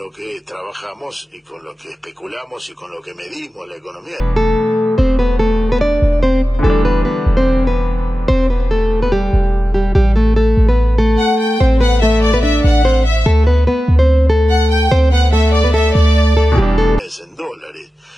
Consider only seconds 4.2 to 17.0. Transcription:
4.20 4.54 E1 loud
4.20 6.57 B2 medium
4.20 6.59 E3 medium
4.20 6.61 G3 medium
4.20 4.35 B3 medium
4.20 6.63 D4 medium
4.20 4.34 B4 medium
4.36 4.95 A3 medium
4.36 4.95 A4 medium
4.98 5.98 E1 loud
4.98 5.16 C4 medium
4.98 5.16 C5 loud
5.19 5.37 B3 medium
5.19 5.37 B4 medium
5.39 5.70 A3 medium
5.39 5.69 A4 medium
5.72 5.80 B3 medium
5.72 5.80 B4 medium
5.81 6.20 D4 medium
5.81 6.20 D5 medium
6.02 6.61 E1 loud
6.23 6.41 C4 medium
6.23 6.40 C5 medium
6.59 9.88 D3 medium
6.59 9.90 E3 medium
6.64 7.04 E1 loud
6.64 9.92 G3 medium
6.64 6.82 A3 medium
6.64 6.82 A4 loud
6.70 9.94 D4 medium
6.85 7.03 B3 medium
6.85 7.03 B4 medium
7.05 7.35 B3 medium
7.05 7.35 B4 medium
7.26 8.25 E1 loud
7.37 7.66 C4 medium
7.37 7.65 C5 medium
7.67 8.26 B3 medium
7.67 8.26 B4 medium
8.28 9.29 E1 loud
8.28 8.47 C4 medium
8.28 8.47 C5 loud
8.50 8.68 B3 medium
8.50 8.68 B4 medium
8.71 9.01 A3 medium
8.71 9.01 A4 medium
9.02 9.11 B3 medium
9.02 9.11 B4 medium
9.12 9.71 G3 medium
9.12 9.70 G4 medium
9.33 9.92 E1 loud
9.74 9.93 G3 medium
9.74 9.92 G4 medium
9.95 10.54 A1 loud
9.95 10.13 G3 medium
9.95 10.13 G4 loud
10.16 10.34 A3 medium
10.16 10.33 A4 medium
10.36 10.66 A3 medium
10.36 10.66 A4 medium
10.57 11.17 A1 loud
10.69 10.97 B3 medium
10.69 10.97 B4 medium
10.98 11.57 A3 medium
10.98 11.57 A4 medium
11.19 11.39 F#5 medium
11.40 11.59 G5 medium
11.60 12.60 A1 loud
11.60 11.79 C4 medium
11.60 11.78 C5 loud
11.81 11.99 B3 medium
11.81 11.99 B4 medium
11.81 12.01 F#5 medium
12.02 12.32 A3 medium
12.02 12.32 A4 medium
12.02 12.21 E5 medium
12.22 12.42 D5 loud
12.34 12.42 B3 medium
12.34 12.42 B4 medium
12.43 12.82 D4 medium
12.43 12.82 D5 medium
12.43 12.63 E5 medium
12.64 13.23 A1 loud
12.64 13.03 F#5 medium
12.85 13.03 C4 medium
12.85 13.03 C5 medium
13.05 13.25 E5 medium
13.26 13.66 D2 loud
13.26 13.44 A3 medium
13.26 13.44 A4 loud
13.47 13.65 B3 medium
13.47 13.64 B4 medium
13.67 13.97 B3 medium
13.67 13.97 B4 medium
13.88 14.87 D2 loud
13.99 14.28 C4 medium
13.99 14.27 C5 medium
14.30 14.88 A3 medium
14.30 14.88 A4 medium
14.50 14.70 F#5 medium
14.71 14.90 G5 medium
14.91 15.91 D2 loud
14.91 15.10 C4 medium
14.91 15.09 C5 loud
15.12 15.30 B3 medium
15.12 15.30 B4 medium
15.12 15.32 F#5 medium
15.32 15.63 A3 medium
15.32 15.62 A4 medium
15.32 15.52 E5 medium
15.54 15.73 D5 medium
15.64 15.73 B3 medium
15.64 15.73 B4 medium
15.74 16.33 A3 medium
15.74 16.32 A4 medium
15.74 15.94 E5 medium
15.95 16.55 D2 loud
15.95 16.53 D5 medium
16.37 16.55 A3 medium
16.37 16.54 A4 medium
16.52 16.99 B2 medium
16.52 16.99 E3 medium
16.57 16.99 E1 loud
16.57 16.76 G3 medium
16.57 16.99 G3 medium
16.57 16.75 G4 medium
16.62 16.99 D4 medium
16.78 16.96 A3 medium
16.78 16.96 A4 medium

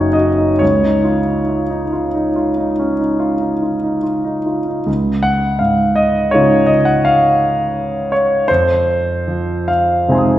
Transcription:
0.00 0.56 F#1 soft
0.00 0.38 D#4 soft
0.00 0.15 F#4 soft
0.00 0.14 C#5 medium
0.13 0.51 F#4 soft
0.13 0.59 D#5 soft
0.38 0.61 D#4 soft
0.59 4.83 C#2 soft
0.59 4.02 C#5 soft
0.84 1.19 D#4 soft
1.04 1.40 F4 soft
1.27 1.62 D#4 soft
1.49 1.84 F4 soft
1.70 2.06 D#4 soft
1.93 2.28 F4 soft
2.15 2.49 D#4 soft
2.36 2.70 F4 soft
2.58 2.91 D#4 soft
2.79 3.00 C#4 soft
3.00 3.33 D#4 soft
3.19 3.53 F4 soft
3.40 3.73 D#4 soft
3.62 3.95 F4 soft
3.83 4.03 D#4 soft
4.03 4.37 F4 soft
4.25 4.59 D#4 soft
4.46 4.80 F4 soft
4.68 4.88 D#4 soft
4.87 8.44 C#2 soft
5.23 5.61 F#5 medium
5.59 6.75 G#2 soft
5.59 5.96 F5 soft
5.96 6.32 D#5 medium
6.31 8.45 C#3 soft
6.31 8.45 G#3 soft
6.31 8.45 D#4 soft
6.31 8.45 F4 soft
6.31 6.68 C#5 medium
6.67 6.86 D#5 medium
6.85 7.04 F#5 medium
7.05 8.13 F5 medium
8.12 8.48 C#5 soft
8.48 10.38 F2 soft
8.48 9.68 C5 medium
9.28 10.38 F3 soft
9.68 10.38 F5 medium
10.08 10.38 C3 soft
10.08 10.38 G#3 soft
10.08 10.38 C4 soft
10.08 10.38 D#4 soft
10.08 10.38 C5 soft
10.08 10.38 G#5 soft
10.15 10.38 C6 soft
10.15 10.38 D#6 soft

